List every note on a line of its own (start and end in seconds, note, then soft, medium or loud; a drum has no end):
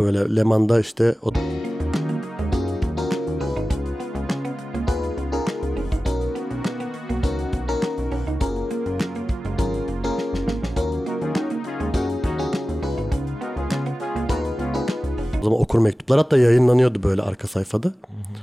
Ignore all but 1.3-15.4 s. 1.35 1.58 D#2 loud
1.35 6.02 C#3 medium
1.35 3.39 F#3 medium
1.35 3.39 A#3 medium
1.35 1.47 C#4 medium
1.35 2.13 C#4 medium
1.35 3.39 D#4 loud
1.35 2.13 F4 medium
1.35 2.13 F#4 medium
1.35 2.14 A#4 medium
1.35 kick loud
1.35 crash medium
1.50 closed hi-hat soft
1.64 1.77 A#3 medium
1.64 closed hi-hat medium
1.80 1.91 D#2 loud
1.80 muted clean electric guitar stroke soft
1.80 closed hi-hat soft
1.94 2.16 D#3 loud
1.94 snare loud
1.94 clap loud
2.09 2.20 A#3 medium
2.09 closed hi-hat soft
2.23 muted clean electric guitar stroke medium
2.23 closed hi-hat medium
2.39 2.50 D#2 loud
2.39 2.50 G#3 medium
2.39 closed hi-hat soft
2.52 2.75 F#2 loud
2.52 2.65 A#3 medium
2.52 2.82 C#4 medium
2.52 2.82 F4 medium
2.52 2.82 F#4 medium
2.52 2.82 G#4 loud
2.52 kick loud
2.52 closed hi-hat medium
2.68 closed hi-hat medium
2.82 3.05 D#2 medium
2.82 muted clean electric guitar stroke soft
2.82 kick loud
2.82 closed hi-hat medium
2.97 3.41 C#4 loud
2.97 3.09 C#4 medium
2.97 3.41 F4 loud
2.97 3.41 F#4 medium
2.97 3.41 A#4 loud
2.97 closed hi-hat medium
3.12 muted clean electric guitar stroke medium
3.12 snare loud
3.12 clap loud
3.27 3.38 D#2 medium
3.27 closed hi-hat medium
3.40 3.53 C#2 loud
3.40 6.03 G#3 medium
3.40 8.37 B3 medium
3.40 3.53 C#4 medium
3.40 4.35 D#4 medium
3.40 3.48 E4 medium
3.40 6.03 F4 loud
3.40 4.35 G#4 medium
3.40 4.35 B4 loud
3.40 open hi-hat medium
3.47 4.38 F4 medium
3.56 3.67 G#1 loud
3.56 3.67 D#4 medium
3.56 closed hi-hat medium
3.70 3.93 C#2 loud
3.70 3.82 C#4 loud
3.70 kick medium
3.70 closed hi-hat loud
3.86 closed hi-hat soft
4.00 4.12 B3 medium
4.00 closed hi-hat medium
4.15 4.26 C#2 loud
4.15 muted clean electric guitar stroke soft
4.15 closed hi-hat soft
4.29 4.51 C#3 loud
4.29 snare loud
4.29 clap loud
4.45 4.56 B3 medium
4.45 closed hi-hat medium
4.59 muted clean electric guitar stroke soft
4.59 closed hi-hat medium
4.74 4.85 C#2 medium
4.74 4.85 A#3 medium
4.74 closed hi-hat soft
4.87 5.10 D#2 medium
4.87 5.00 B3 medium
4.87 5.17 D#4 medium
4.87 5.17 F4 medium
4.87 5.17 G#4 medium
4.87 5.17 B4 loud
4.87 kick loud
4.87 closed hi-hat loud
5.03 closed hi-hat medium
5.17 5.40 C#2 medium
5.17 muted clean electric guitar stroke soft
5.17 closed hi-hat medium
5.32 5.44 C#4 medium
5.32 5.81 D#4 medium
5.32 5.81 F4 medium
5.32 5.81 G#4 loud
5.32 5.81 A#4 loud
5.32 closed hi-hat soft
5.47 muted clean electric guitar stroke soft
5.47 snare loud
5.47 clap medium
5.63 5.73 C#2 medium
5.63 closed hi-hat medium
5.76 5.88 F1 medium
5.76 5.89 C#4 medium
5.76 open hi-hat medium
5.92 6.02 F#1 loud
5.92 6.03 D#4 medium
5.92 kick medium
5.92 closed hi-hat medium
6.05 6.28 B1 loud
6.05 8.39 D#3 medium
6.05 12.78 A#3 medium
6.05 6.84 C#4 medium
6.05 6.18 C#4 medium
6.05 6.84 D#4 medium
6.05 6.84 F#4 medium
6.05 8.39 F#4 loud
6.05 6.84 A#4 loud
6.05 kick medium
6.05 closed hi-hat loud
6.21 closed hi-hat soft
6.35 6.47 B3 medium
6.35 closed hi-hat medium
6.51 6.61 B1 loud
6.51 muted clean electric guitar stroke soft
6.51 closed hi-hat soft
6.65 6.87 B2 loud
6.65 snare loud
6.65 clap medium
6.80 6.91 B3 medium
6.80 closed hi-hat soft
6.94 muted clean electric guitar stroke soft
6.94 closed hi-hat medium
7.09 7.20 B1 loud
7.09 7.20 A#3 medium
7.09 closed hi-hat medium
7.23 7.46 C#2 medium
7.23 7.36 B3 medium
7.23 7.52 C#4 medium
7.23 7.52 D#4 medium
7.23 7.53 F#4 medium
7.23 7.53 A#4 loud
7.23 kick loud
7.23 closed hi-hat loud
7.39 closed hi-hat medium
7.53 7.75 B1 medium
7.53 muted clean electric guitar stroke soft
7.53 kick loud
7.53 closed hi-hat medium
7.68 8.16 C#4 medium
7.68 7.79 C#4 medium
7.68 8.16 D#4 loud
7.68 8.16 F#4 medium
7.68 8.17 A#4 loud
7.68 closed hi-hat medium
7.82 muted clean electric guitar stroke soft
7.82 snare loud
7.82 clap medium
7.98 8.08 B1 medium
7.98 closed hi-hat medium
8.12 8.23 B1 medium
8.12 8.24 C#4 medium
8.12 open hi-hat medium
8.27 8.38 C#2 medium
8.27 8.38 D#4 medium
8.27 closed hi-hat medium
8.40 8.63 F#1 loud
8.40 10.74 C#3 medium
8.40 10.74 F#3 medium
8.40 9.19 C#4 medium
8.40 8.53 C#4 medium
8.40 9.19 F4 medium
8.40 10.74 F4 loud
8.40 9.19 G#4 medium
8.40 9.19 A#4 loud
8.40 kick loud
8.40 closed hi-hat loud
8.56 closed hi-hat soft
8.71 8.83 A#3 medium
8.71 closed hi-hat medium
8.86 9.01 F#1 loud
8.86 muted clean electric guitar stroke soft
8.86 closed hi-hat soft
8.99 9.22 F#2 loud
8.99 snare loud
8.99 clap medium
9.15 9.27 A#3 medium
9.15 closed hi-hat medium
9.29 muted clean electric guitar stroke soft
9.29 kick loud
9.29 closed hi-hat medium
9.45 9.55 F#1 medium
9.45 9.56 G#3 medium
9.45 closed hi-hat soft
9.58 9.81 G#1 loud
9.58 9.71 F#3 medium
9.58 9.88 C#4 medium
9.58 9.88 F4 medium
9.58 9.88 G#4 medium
9.58 9.88 A#4 loud
9.58 kick loud
9.58 closed hi-hat loud
9.74 closed hi-hat medium
9.88 10.11 F#1 medium
9.88 muted clean electric guitar stroke soft
9.88 closed hi-hat medium
10.04 10.15 A#3 medium
10.04 10.52 C#4 loud
10.04 10.52 F4 medium
10.04 10.52 G#4 loud
10.04 10.52 A#4 loud
10.04 closed hi-hat medium
10.18 muted clean electric guitar stroke soft
10.18 snare medium
10.33 10.43 F#1 medium
10.33 snare medium
10.47 10.59 G#1 medium
10.47 10.60 A#3 medium
10.47 snare loud
10.62 10.73 A#1 medium
10.62 10.74 C#4 medium
10.62 snare medium
10.76 10.99 D#2 loud
10.76 15.42 C#3 medium
10.76 12.80 F#3 medium
10.76 11.55 C#4 medium
10.76 10.89 C#4 medium
10.76 12.80 D#4 loud
10.76 11.55 F4 medium
10.76 11.55 F#4 medium
10.76 11.55 A#4 loud
10.76 kick medium
10.76 closed hi-hat loud
10.92 closed hi-hat soft
11.06 11.18 A#3 medium
11.06 11.18 D#4 medium
11.06 11.18 F#4 medium
11.06 11.18 A#4 medium
11.06 closed hi-hat medium
11.21 11.32 D#2 loud
11.21 11.33 C#4 medium
11.21 11.33 F4 medium
11.21 11.33 G#4 medium
11.21 muted clean electric guitar stroke soft
11.21 closed hi-hat soft
11.35 11.58 D#3 loud
11.35 11.48 C#4 medium
11.35 11.48 D#4 medium
11.35 11.48 F#4 medium
11.35 snare loud
11.35 clap loud
11.50 11.62 A#3 medium
11.50 closed hi-hat medium
11.64 11.89 C#4 loud
11.64 11.89 F4 loud
11.64 11.89 G#4 loud
11.64 muted clean electric guitar stroke soft
11.64 closed hi-hat medium
11.80 11.91 D#2 loud
11.80 11.91 G#3 medium
11.80 closed hi-hat soft
11.94 12.16 F#2 medium
11.94 12.06 A#3 medium
11.94 12.23 C#4 loud
11.94 12.07 D#4 loud
11.94 12.23 F4 medium
11.94 12.23 F#4 medium
11.94 12.07 F#4 loud
11.94 12.23 G#4 loud
11.94 12.07 A#4 loud
11.94 kick loud
11.94 closed hi-hat loud
12.10 closed hi-hat medium
12.23 12.46 D#2 medium
12.23 12.47 C#4 loud
12.23 12.47 D#4 loud
12.23 12.47 F#4 loud
12.23 muted clean electric guitar stroke soft
12.23 kick loud
12.23 closed hi-hat medium
12.38 12.82 C#4 loud
12.38 12.50 C#4 medium
12.38 12.82 F4 medium
12.38 12.82 F#4 medium
12.38 12.82 G#4 loud
12.38 closed hi-hat medium
12.53 muted clean electric guitar stroke soft
12.53 snare loud
12.53 clap medium
12.68 12.79 D#2 medium
12.68 closed hi-hat medium
12.82 12.94 C#2 loud
12.82 15.42 G#3 medium
12.82 15.42 B3 medium
12.82 12.95 C#4 medium
12.82 13.77 D#4 medium
12.82 15.42 F4 loud
12.82 13.77 F4 medium
12.82 13.77 G#4 medium
12.82 13.77 B4 medium
12.82 open hi-hat medium
12.98 13.08 G#1 medium
12.98 13.09 D#4 medium
12.98 closed hi-hat medium
13.12 13.34 C#2 loud
13.12 13.24 C#4 medium
13.12 kick medium
13.12 closed hi-hat loud
13.27 closed hi-hat soft
13.41 13.53 B3 medium
13.41 13.54 D#4 medium
13.41 13.54 F#4 medium
13.41 13.54 A#4 medium
13.41 closed hi-hat medium
13.56 13.67 C#2 loud
13.56 13.68 C#4 medium
13.56 13.68 F4 medium
13.56 13.68 G#4 medium
13.56 muted clean electric guitar stroke soft
13.56 closed hi-hat soft
13.70 13.93 C#3 loud
13.70 13.83 B3 medium
13.70 13.83 C#4 medium
13.70 13.83 F4 loud
13.70 snare loud
13.70 clap loud
13.86 13.97 B3 medium
13.86 closed hi-hat medium
14.00 14.23 C#4 loud
14.00 14.24 F4 medium
14.00 14.23 G#4 loud
14.00 muted clean electric guitar stroke medium
14.00 closed hi-hat medium
14.15 14.26 C#2 medium
14.15 14.26 A#3 medium
14.15 closed hi-hat medium
14.29 14.52 D#2 loud
14.29 14.42 B3 loud
14.29 14.58 D#4 loud
14.29 14.42 D#4 medium
14.29 14.58 F4 medium
14.29 14.42 F#4 medium
14.29 14.59 G#4 medium
14.29 14.42 A#4 loud
14.29 14.59 B4 loud
14.29 kick loud
14.29 closed hi-hat loud
14.45 closed hi-hat medium
14.59 14.81 C#2 medium
14.59 14.82 B3 medium
14.59 14.82 C#4 loud
14.59 14.82 F4 loud
14.59 muted clean electric guitar stroke soft
14.59 closed hi-hat medium
14.74 14.86 C#4 medium
14.74 15.22 D#4 loud
14.74 15.22 F4 medium
14.74 15.22 G#4 medium
14.74 15.22 B4 loud
14.74 closed hi-hat medium
14.89 muted clean electric guitar stroke soft
14.89 snare loud
14.89 clap medium
15.03 15.14 C#2 medium
15.03 closed hi-hat medium
15.17 15.29 F1 medium
15.17 15.30 C#4 medium
15.17 open hi-hat medium
15.33 15.42 F#1 medium
15.33 15.42 D#4 medium
15.33 kick medium
15.33 closed hi-hat medium